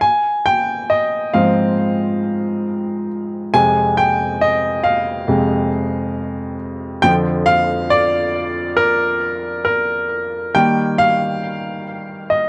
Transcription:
0.01 G#5
0.46 G5
0.90 D#5
1.33 G#2 F3 C4 F5
3.54 F2 C3 G#3 G#5
3.97 G5
4.41 D#5
4.84 F5
5.28 F2 C3 G#3
7.02 F2 D3 F3 G5
7.46 F5
7.90 D5
8.77 A#4
9.65 A#4
10.55 D#3 G3 A#3 G5
10.98 F5
12.30 D#5

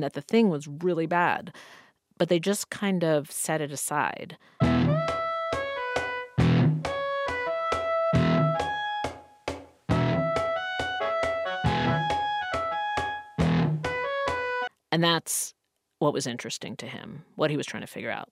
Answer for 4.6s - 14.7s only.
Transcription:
4.62 E2 B2 E3 E5, cajon bass, cajon slap
4.89 E5
5.08 cajon slap
5.53 C#5, cajon slap
5.79 B4
5.96 cajon slap
6.38 E2 B2 E3, cajon bass, cajon slap
6.85 C#5, cajon slap
7.27 B4, cajon slap
7.49 E5
7.72 cajon slap
8.13 E2 B2 E3 E5, cajon bass, cajon slap
8.57 G#5, cajon slap
9.04 cajon slap
9.48 cajon slap
9.89 E2 B2 E3 E5, cajon bass, cajon slap
10.36 cajon slap
10.57 F#5
10.79 cajon slap
11.01 G#4 C#5 E5
11.23 cajon slap
11.46 C#5 F#5
11.65 E2 B2 E3 G#5, cajon bass, cajon slap
11.86 B4 E5 G#5
12.10 cajon slap
12.43 F#5
12.53 E5, cajon slap
12.74 G#5
12.97 cajon slap
13.39 E2 B2 E3, cajon bass, cajon slap
13.84 B4, cajon slap
14.06 C#5
14.28 B4, cajon slap
14.64 F#5

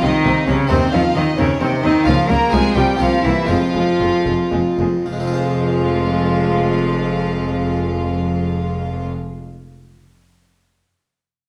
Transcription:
Already playing: C4 D#4
0.02 C2 C3 D#3 C4 D#4 D#5
0.25 C2 C3 C4
0.47 C2 C3 C#3 C4 C#4 C#5
0.67 D#2 C3 D#3 C4 D#4 C5
0.92 D#2 D#3 F3 C4 F4 F5
1.15 D#2 D#3 C4 D#4 D#5
1.38 D#2 C#3 D#3 C4 C#4 C#5
1.61 D#2 C3 D#3 C4 C5
1.83 D#2 D#3 C4 D#4 D#5
2.04 C#2 C#3 F3 A#3 F4 F5
2.29 C#2 C#3 A#3 A#4 A#5
2.50 C2 C3 F3 G#3 C4 F4 G#4 G#5
2.76 C2 C3 F3 G3 G4 G5
2.97 C2 C3 F3 A#3 C4 F4 G4 F5
3.01 C3
3.24 C2 C3 E3 A#3 E4 E5
3.45 G#3 C4 F4
3.49 F1 F2 F3 G#3 F4 F5
3.75 F1 F2 G#3
4.00 F1 F2 G#3
4.26 F1 F2 G#3
4.52 F1 F2 G#3
4.79 F1 F2 G#3
5.06 F1 F2 F3 G#3 F4 F5
5.13 G#3
5.20 C4
5.27 F4
5.34 C5

